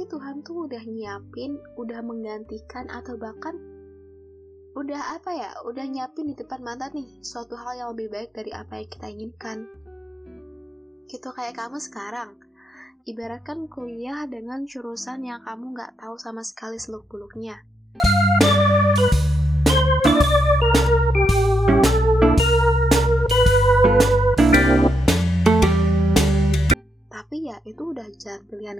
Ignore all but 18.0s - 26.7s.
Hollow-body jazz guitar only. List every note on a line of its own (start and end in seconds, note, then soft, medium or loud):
20.05 20.19 A#3 medium
20.05 20.19 D4 medium
20.05 20.20 E4 medium
21.68 21.82 G3 medium
21.68 21.82 C#4 medium
21.68 21.83 E4 medium
22.22 22.36 A#3 medium
22.22 22.36 D4 medium
22.22 22.36 E4 medium
23.84 23.99 G3 medium
23.84 23.99 B3 medium
23.84 23.99 F4 medium
23.84 23.99 A4 medium
24.38 24.53 A#3 medium
24.38 24.53 D4 medium
24.38 24.53 E4 medium
25.46 25.62 A3 medium
25.46 25.62 A4 medium
25.63 26.50 G3 medium
25.63 26.50 G4 medium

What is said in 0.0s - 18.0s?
Tuhan tuh udah nyiapin, udah menggantikan atau bahkan udah apa ya, udah nyiapin di depan mata nih suatu hal yang lebih baik dari apa yang kita inginkan. Gitu kayak kamu sekarang, ibaratkan kuliah dengan jurusan yang kamu nggak tahu sama sekali seluk-beluknya.